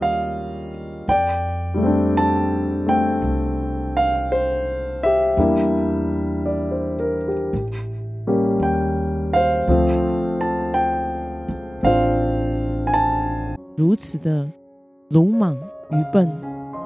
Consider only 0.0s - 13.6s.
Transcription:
Already playing: D#2 G3 A#3 C#4 F4 G4 D#5
0.02 F5
1.08 F2 D5 G5
1.74 G3 A3
1.83 C4 D4
2.17 A5
2.87 A3 C4 G5
3.22 C2
3.97 F5
4.32 C5
5.03 G4 E5
5.37 E2 G3 A#3 D4 E4
6.46 D5
6.71 C5
7.00 A#4
7.28 G4
7.53 A1
8.27 G3 A#3 C#4 G4
8.60 D#2 G5
9.33 C5 F5
9.67 D2 F3 A3 C4
10.41 A5
10.74 G5
11.48 C#2
11.83 A1 C4 D4 F4 C5 F5
12.87 G#5
12.94 A5

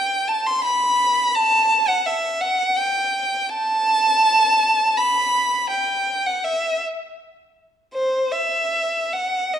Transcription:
Already playing: G5
0.28 A5
0.47 C6
0.64 B5
1.35 A5
1.88 F#5
2.06 E5
2.41 F#5
2.77 G5
3.50 A5
4.97 B5
5.69 G5
6.26 F#5
6.44 E5
7.94 C5
8.32 E5
9.13 F#5
9.54 D#5

